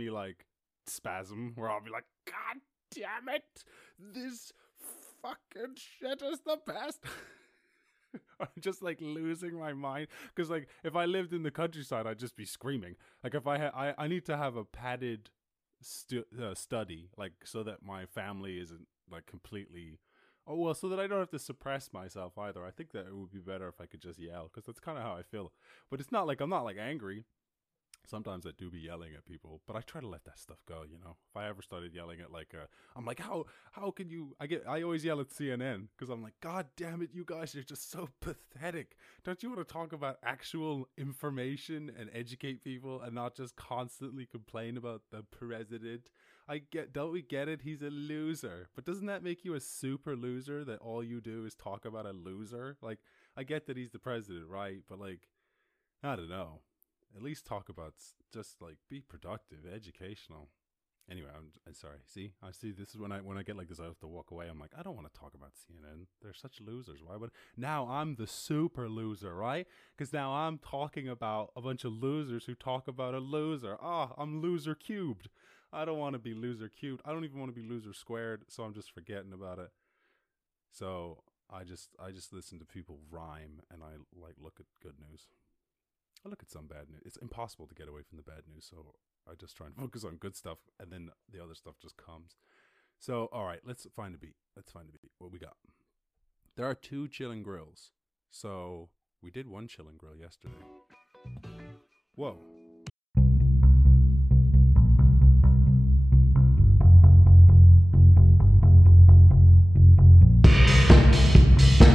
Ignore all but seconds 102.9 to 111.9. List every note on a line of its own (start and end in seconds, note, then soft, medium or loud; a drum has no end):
103.17 103.35 C2 medium
103.40 103.58 C2 medium
103.63 103.81 C2 medium
103.85 104.13 C2 medium
104.31 104.49 C2 medium
104.54 104.72 C2 medium
104.76 104.94 A#1 medium
104.99 105.17 C2 medium
105.21 105.40 C2 medium
105.43 105.62 C2 medium
105.67 105.95 C2 medium
106.12 106.31 C2 medium
106.35 106.54 C2 medium
106.58 106.76 G1 medium
106.80 106.99 F1 medium
107.03 107.22 F1 medium
107.26 107.45 F1 medium
107.48 107.76 F1 medium
107.93 108.12 F1 medium
108.16 108.35 F1 medium
108.40 108.58 G1 medium
108.63 108.81 F1 medium
108.85 109.04 F1 medium
109.08 109.27 F1 medium
109.30 109.58 F1 medium
109.75 109.94 F1 medium
109.98 110.17 F1 medium
110.21 110.40 A#1 medium
110.44 110.63 C2 medium
110.44 kick loud
110.44 crash medium
110.66 110.85 C2 medium
110.66 open hi-hat medium
110.90 111.08 C2 medium
110.90 kick loud
110.90 snare loud
110.90 closed hi-hat medium
111.11 111.30 C2 medium
111.11 open hi-hat medium
111.35 111.54 C2 medium
111.35 kick medium
111.35 closed hi-hat medium
111.57 111.76 C2 medium
111.57 open hi-hat medium
111.80 111.95 C2 medium
111.80 kick loud
111.80 snare loud
111.80 closed hi-hat medium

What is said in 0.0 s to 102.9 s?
me like spasm where I'll be like, God damn it, this fucking shit is the best. I'm just like losing my mind because like if I lived in the countryside, I'd just be screaming. Like if I had, I I need to have a padded stu- uh, study, like so that my family isn't like completely. Oh well, so that I don't have to suppress myself either. I think that it would be better if I could just yell because that's kind of how I feel. But it's not like I'm not like angry. Sometimes I do be yelling at people, but I try to let that stuff go. You know, if I ever started yelling at like, uh, I'm like, how how can you? I get I always yell at CNN because I'm like, God damn it, you guys are just so pathetic. Don't you want to talk about actual information and educate people and not just constantly complain about the president? I get, don't we get it? He's a loser, but doesn't that make you a super loser that all you do is talk about a loser? Like, I get that he's the president, right? But like, I don't know at least talk about just like be productive, educational. Anyway, I'm, I'm sorry. See, I see. This is when I when I get like this, I have to walk away. I'm like, I don't want to talk about CNN. They're such losers. Why would now I'm the super loser, right? Because now I'm talking about a bunch of losers who talk about a loser. Ah, I'm loser cubed. I don't want to be loser cubed. I don't even want to be loser squared. So I'm just forgetting about it. So I just I just listen to people rhyme and I like look at good news. I look at some bad news. It's impossible to get away from the bad news, so I just try and focus on good stuff, and then the other stuff just comes. So, all right, let's find a beat. Let's find a beat. What we got? There are two chilling grills. So we did one chilling grill yesterday. Whoa,